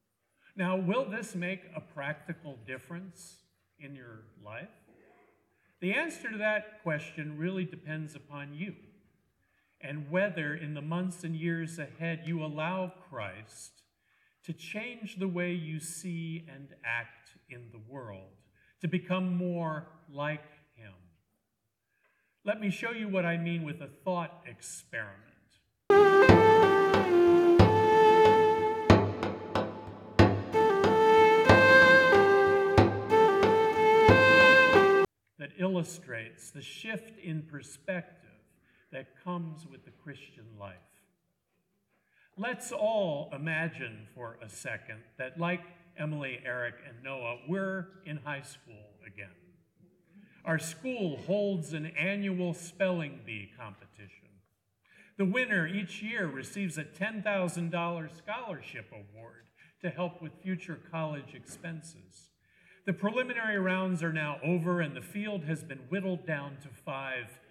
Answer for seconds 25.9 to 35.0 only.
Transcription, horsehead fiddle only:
25.90 26.24 G4 loud
26.22 26.32 C5 medium
26.31 26.65 A4 loud
26.63 26.97 G4 medium
26.95 27.62 F4 medium
27.60 28.90 A4 medium
30.54 30.71 A4 medium
30.70 30.87 G4 medium
30.85 31.48 A4 loud
31.48 32.14 C5 loud
32.12 32.78 G4 medium
33.11 33.30 A4 medium
33.28 33.45 G4 medium
33.44 33.76 A4 medium
33.77 34.12 A4 medium
34.10 34.76 C5 loud
34.75 35.05 G4 medium

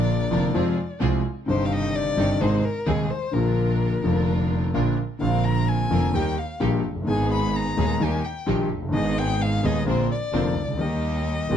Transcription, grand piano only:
0.00 0.28 A#1 medium
0.00 0.28 A#2 medium
0.00 0.27 D3 medium
0.00 0.27 F3 medium
0.00 0.28 A#3 medium
0.00 0.29 F4 medium
0.31 0.51 F1 medium
0.31 0.51 F2 medium
0.31 0.51 D3 medium
0.31 0.51 F3 medium
0.31 0.51 A#3 medium
0.31 0.51 F4 medium
0.54 0.74 F2 medium
0.54 0.74 C3 medium
0.54 0.74 F3 medium
0.54 0.74 G#3 medium
0.54 0.74 F4 medium
1.00 1.20 C2 medium
1.00 1.20 C3 medium
1.00 1.20 F3 medium
1.00 1.20 G#3 medium
1.00 1.20 F4 medium
1.46 2.14 G1 medium
1.46 2.14 G2 medium
1.46 2.13 C3 medium
1.46 2.14 D#3 medium
1.46 2.14 G3 medium
1.50 2.15 D#4 medium
2.17 2.36 G1 medium
2.17 2.37 G2 medium
2.17 2.36 C3 medium
2.17 2.36 D#3 medium
2.17 2.37 G3 medium
2.17 2.37 D#4 medium
2.41 2.60 G#1 medium
2.41 2.60 G#2 medium
2.41 2.60 C3 medium
2.41 2.60 D#3 medium
2.41 2.60 G#3 medium
2.41 2.60 D#4 medium
2.86 3.06 D#1 medium
2.86 3.06 D#2 medium
2.86 3.06 C3 medium
2.86 3.06 D#3 medium
2.86 3.06 G#3 medium
2.86 3.06 D#4 medium
3.31 4.00 A#1 medium
3.31 4.00 A#2 medium
3.31 3.99 D3 medium
3.31 4.00 F3 medium
3.31 4.00 A#3 medium
3.36 4.01 F4 medium
4.03 4.71 F1 medium
4.03 4.71 F2 medium
4.03 4.70 D3 medium
4.03 4.70 F3 medium
4.03 4.71 A#3 medium
4.03 4.72 F4 medium
4.74 4.94 A#1 medium
4.74 4.94 A#2 medium
4.74 4.94 D3 medium
4.74 4.94 F3 medium
4.74 4.94 A#3 medium
4.74 4.94 F4 medium
5.19 5.88 A#1 medium
5.19 5.88 A#2 medium
5.19 5.86 D3 medium
5.19 5.87 A#3 medium
5.19 5.88 C4 medium
5.19 5.88 F4 medium
5.90 6.10 F1 medium
5.90 6.10 F2 medium
5.90 6.10 D3 medium
5.90 6.10 A#3 medium
5.90 6.11 C4 medium
5.90 6.11 F4 medium
6.14 6.34 D#2 medium
6.14 6.34 D#3 medium
6.14 6.34 G3 medium
6.14 6.34 A#3 medium
6.14 6.34 G4 medium
6.60 6.80 A#1 medium
6.60 6.80 A#2 medium
6.60 6.80 D#3 medium
6.60 6.80 G3 medium
6.60 6.80 A#3 medium
6.60 6.81 G4 medium
6.90 6.96 F1 soft
6.95 7.02 F#1 medium
7.02 7.08 G1 medium
7.02 7.73 D#3 medium
7.02 7.73 G#3 medium
7.07 7.74 G#1 medium
7.07 7.74 G#2 medium
7.07 7.74 B3 medium
7.07 7.75 G#4 medium
7.77 7.97 D#1 medium
7.77 7.97 D#2 medium
7.77 7.97 D#3 medium
7.77 7.97 G#3 medium
7.77 7.97 B3 medium
7.77 7.97 G#4 medium
8.00 8.20 D#2 medium
8.00 8.20 D#3 medium
8.00 8.20 G3 medium
8.00 8.20 A#3 medium
8.00 8.20 G4 medium
8.46 8.66 A#1 medium
8.46 8.66 A#2 medium
8.46 8.66 D#3 medium
8.46 8.66 G3 medium
8.46 8.67 A#3 medium
8.46 8.67 G4 medium
8.77 8.82 F1 soft
8.82 8.88 F#1 medium
8.88 8.94 G1 medium
8.88 9.59 D#3 medium
8.92 9.60 G#1 medium
8.92 9.60 G#2 medium
8.92 9.59 G#3 medium
8.92 9.60 B3 medium
8.92 9.61 G#4 medium
9.63 9.83 D#1 medium
9.63 9.83 D#2 medium
9.63 9.83 D#3 medium
9.63 9.83 G#3 medium
9.63 9.83 B3 medium
9.63 9.83 G#4 medium
9.86 10.06 A#1 medium
9.86 10.06 A#2 medium
9.86 10.06 D3 medium
9.86 10.06 A#3 medium
9.86 10.06 C4 medium
9.86 10.06 F4 medium
10.33 10.53 F1 medium
10.33 10.53 F2 medium
10.33 10.53 D3 medium
10.33 10.53 A#3 medium
10.33 10.53 C4 medium
10.33 10.53 F4 medium
10.62 10.68 C2 soft
10.68 10.74 C#2 medium
10.73 10.79 D2 medium
10.77 11.46 D#2 medium
10.77 11.46 D#3 medium
10.77 11.46 G3 medium
10.77 11.47 A#3 medium
10.82 11.47 G4 medium
11.49 11.57 A#1 medium
11.49 11.57 A#2 medium
11.49 11.57 D#3 medium
11.49 11.57 G3 medium
11.49 11.57 A#3 medium
11.49 11.57 G4 medium

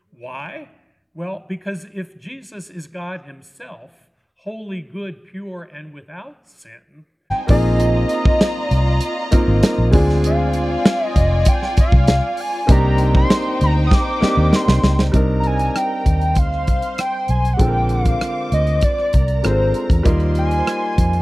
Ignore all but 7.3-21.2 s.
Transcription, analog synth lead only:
7.30 7.45 G5 loud
7.50 8.64 D#5 loud
8.64 9.29 D5 loud
10.26 11.06 F5 medium
11.06 11.50 D#5 medium
11.48 11.78 G5 medium
11.80 12.42 F5 medium
12.41 12.70 G#5 medium
12.72 13.13 A#5 loud
13.17 13.59 C6 loud
13.64 13.74 A#5 loud
13.87 13.96 D#6 medium
13.94 14.57 D6 loud
14.56 15.00 C6 loud
15.40 15.48 A#5 medium
15.47 15.78 G#5 loud
15.77 16.40 G5 medium
16.39 17.02 F5 loud
17.00 17.32 G5 loud
17.30 17.55 G#5 medium
17.53 17.62 F#5 medium
17.60 17.93 G5 loud
17.91 18.52 F5 medium
18.54 18.86 D#5 medium
18.84 19.45 D5 medium
19.46 19.88 C5 medium
20.38 21.21 G#5 loud

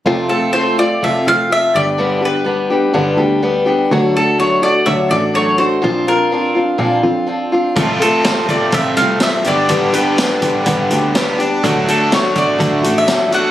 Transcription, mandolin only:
0.29 0.52 A4 medium
0.53 0.78 C5 medium
0.79 1.03 D5 medium
1.04 1.25 E5 medium
1.28 1.52 F5 medium
1.52 1.76 E5 medium
1.76 2.25 D5 medium
2.25 3.16 B4 medium
4.17 4.39 A4 medium
4.40 4.63 C#5 medium
4.63 4.88 D5 medium
4.86 5.12 E5 medium
5.11 5.35 D5 medium
5.35 5.58 C#5 medium
5.58 6.08 C5 medium
6.08 7.01 A#4 medium
8.02 8.24 A4 medium
8.25 8.50 C5 medium
8.50 8.75 D5 medium
8.74 8.97 E5 medium
8.97 9.22 F5 medium
9.23 9.47 E5 medium
9.48 9.92 D5 medium
9.94 10.87 B4 medium
11.90 12.13 A4 medium
12.14 12.35 C#5 medium
12.38 12.99 D5 medium
12.98 13.34 E5 medium
13.34 13.51 F#5 medium

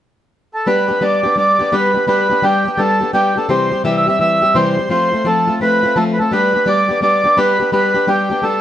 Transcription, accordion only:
0.54 0.67 A4 medium
0.67 1.03 B4 medium
1.02 1.36 D5 medium
1.38 1.74 D5 loud
1.73 2.06 B4 medium
2.08 2.44 B4 medium
2.44 2.80 G4 medium
2.78 3.11 A4 medium
3.14 3.38 G4 medium
3.37 3.50 A4 medium
3.49 3.82 C5 loud
3.85 3.95 E5 medium
3.97 4.07 E5 medium
4.08 4.19 E5 medium
4.20 4.56 E5 loud
4.55 4.89 C5 medium
4.91 5.27 C5 medium
5.27 5.59 A4 medium
5.62 5.98 B4 medium
5.96 6.04 A4 medium
6.14 6.19 B4 medium
6.19 6.32 A4 medium
6.32 6.68 B4 medium
6.68 7.00 D5 medium
7.02 7.38 D5 medium
7.38 7.70 B4 medium
7.73 8.09 B4 medium
8.08 8.44 G4 medium
8.43 8.61 A4 medium

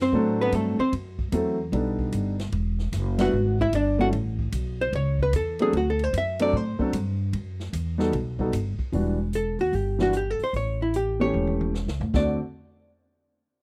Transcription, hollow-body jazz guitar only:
0.02 0.38 C4 medium
0.02 0.38 C5 medium
0.41 0.54 B3 medium
0.41 0.54 B4 medium
0.55 0.79 A3 medium
0.55 0.79 A4 medium
0.80 0.93 C4 medium
0.80 0.93 C5 medium
3.21 3.58 F#4 medium
3.21 3.57 F#5 medium
3.61 3.74 E4 medium
3.61 3.74 E5 medium
3.75 4.00 D4 medium
3.75 4.00 D5 medium
4.01 4.09 F#4 medium
4.01 4.08 F#5 medium
4.81 4.94 C5 medium
4.96 5.20 C#5 medium
5.23 5.35 B4 medium
5.36 5.60 A4 medium
5.62 5.74 G#4 medium
5.77 5.88 F#4 medium
5.90 6.04 A4 medium
6.04 6.15 C5 medium
6.18 6.41 E5 loud
6.42 6.57 D5 loud
6.57 7.75 C5 medium
9.35 9.60 A4 medium
9.61 9.76 F#4 medium
9.76 10.00 G4 medium
10.02 10.15 F#4 medium
10.17 10.30 G4 medium
10.30 10.42 A4 medium
10.44 10.55 C5 medium
10.56 10.80 C#5 medium
10.82 10.95 E4 medium
10.96 11.20 G4 medium
11.21 12.04 C#5 medium
12.16 12.39 D5 medium

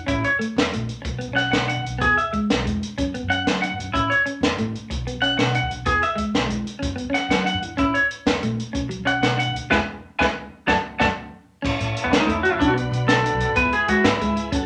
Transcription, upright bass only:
0.08 0.23 A1 medium
0.56 0.72 E2 loud
0.73 0.88 A#1 medium
1.05 1.20 B1 medium
1.28 1.51 B1 medium
1.52 1.75 B2 medium
1.76 1.84 D2 medium
1.84 2.00 B1 medium
2.01 2.16 E2 loud
2.50 2.65 B1 medium
2.66 2.81 E2 medium
2.97 3.12 F#2 medium
3.23 3.45 F#2 medium
3.47 3.69 F#3 medium
3.71 3.78 F#2 medium
3.79 3.93 F#2 medium
3.95 4.09 A1 medium
4.41 4.56 E2 medium
4.57 4.72 A1 medium
4.90 5.05 B1 medium
5.14 5.36 B1 medium
5.38 5.60 B2 medium
5.62 5.69 D2 medium
5.69 5.85 B1 medium
5.86 6.01 E2 medium
6.34 6.49 B1 medium
6.50 6.65 E2 medium
6.83 6.98 F#2 medium
7.04 7.28 F#2 medium
7.29 7.52 F#3 medium
7.54 7.61 F#2 medium
7.62 7.77 E2 medium
7.78 7.93 A1 medium
8.26 8.41 E2 medium
8.42 8.57 A#1 medium
8.75 8.90 B1 medium
8.98 9.20 B1 medium
9.21 9.45 B2 medium
9.46 9.53 D2 medium
9.54 9.70 D2 medium
9.71 9.77 E2 medium
10.20 10.26 E2 medium
10.68 10.74 F#1 medium
11.01 11.06 F#1 medium
11.64 11.71 A1 medium
11.80 11.95 A2 loud
12.05 12.11 E2 loud
12.11 12.27 C#2 medium
12.28 12.50 E2 medium
12.52 12.60 F#2 medium
12.60 12.90 B1 medium
12.91 12.99 B2 loud
13.07 13.22 B1 loud
13.32 13.40 B1 medium
13.48 13.55 G#1 medium
13.56 13.63 E2 loud
13.64 13.79 C#2 medium
14.04 14.19 G#2 medium
14.19 14.50 C#2 medium
14.52 14.60 F#2 medium

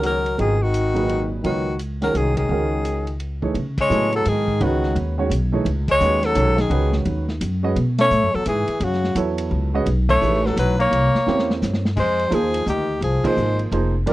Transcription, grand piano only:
0.00 0.21 D#3 medium
0.00 0.21 G#3 medium
0.00 0.21 C#4 medium
0.00 0.21 F#4 medium
0.00 0.21 A#4 medium
0.37 0.58 C#3 medium
0.37 0.58 F#3 soft
0.37 0.58 B3 soft
0.37 0.59 F4 soft
0.37 0.59 G#4 medium
0.94 1.41 A#2 medium
0.94 1.40 F#3 medium
0.94 1.41 D#4 medium
0.94 1.41 G#4 medium
0.94 1.41 B4 medium
1.44 1.64 F#3 medium
1.44 1.64 B3 medium
1.44 1.64 F4 medium
1.44 1.65 A#4 soft
1.44 1.65 C#5 medium
2.02 2.47 D#3 medium
2.02 2.47 G#3 medium
2.02 2.48 C#4 medium
2.02 2.48 F#4 medium
2.02 2.48 A#4 medium
2.50 3.03 D#3 medium
2.50 3.03 G#3 medium
2.50 3.03 C#4 medium
2.50 3.03 F#4 medium
2.50 3.04 A#4 medium
3.42 3.54 E3 medium
3.42 3.54 A3 medium
3.42 3.54 D#4 medium
3.42 3.54 G#4 medium
3.42 3.54 C#5 medium
3.89 4.42 C#3 medium
3.89 4.43 F#3 medium
3.89 4.43 B3 medium
3.89 4.43 E4 medium
3.89 4.43 A4 medium
4.60 5.13 D#3 medium
4.60 5.13 G#3 medium
4.60 5.14 C#4 medium
4.60 5.14 F#4 medium
4.60 5.14 B4 medium
5.18 5.29 D#3 medium
5.18 5.29 G#3 medium
5.18 5.30 C#4 medium
5.18 5.30 F#4 medium
5.18 5.30 C#5 medium
5.52 5.64 E3 medium
5.52 5.64 A3 medium
5.52 5.65 D#4 medium
5.52 5.65 G#4 medium
5.52 5.65 C#5 medium
6.00 6.33 D#3 medium
6.00 6.34 G#3 medium
6.00 6.34 C#4 medium
6.00 6.35 F#4 medium
6.00 6.35 B4 medium
6.35 6.55 D#3 medium
6.35 6.56 G#3 medium
6.35 6.56 C#4 medium
6.35 6.56 F#4 medium
6.35 6.56 C#5 medium
6.70 7.23 D#3 medium
6.70 7.23 G#3 medium
6.70 7.24 C#4 medium
6.70 7.24 F#4 medium
6.70 7.24 B4 medium
7.63 7.75 G#3 medium
7.63 7.75 C#4 medium
7.63 7.75 F#4 medium
7.63 7.75 B4 medium
7.63 7.75 D#5 medium
9.16 9.69 F#3 medium
9.16 9.69 B3 medium
9.16 9.69 E4 medium
9.16 9.70 A4 medium
9.16 9.70 C#5 medium
9.74 9.85 G#3 medium
9.74 9.86 C#4 medium
9.74 9.86 F#4 medium
9.74 9.86 B4 medium
9.74 9.86 D#5 medium
10.21 10.74 E3 medium
10.21 10.75 A3 medium
10.21 10.75 D#4 medium
10.21 10.75 G#4 medium
10.21 10.75 B4 medium
11.27 11.80 A#3 medium
11.27 11.80 C4 medium
11.27 11.80 C#4 medium
11.27 11.80 E4 medium
11.27 11.80 G4 medium
12.30 12.84 F3 medium
12.30 12.84 A#3 medium
12.30 12.84 D#4 medium
12.30 12.84 G#4 medium
12.30 12.85 C5 medium
13.24 13.69 F3 medium
13.24 13.70 A#3 medium
13.24 13.70 D#4 medium
13.24 13.70 G#4 medium
13.24 13.70 C5 medium
13.72 13.92 F3 medium
13.72 13.92 A#3 medium
13.72 13.92 D#4 medium
13.72 13.93 G#4 medium
13.72 13.93 C5 medium
14.06 14.13 G3 medium
14.06 14.13 C4 medium
14.06 14.13 F4 medium
14.06 14.13 A#4 medium
14.06 14.13 D5 medium

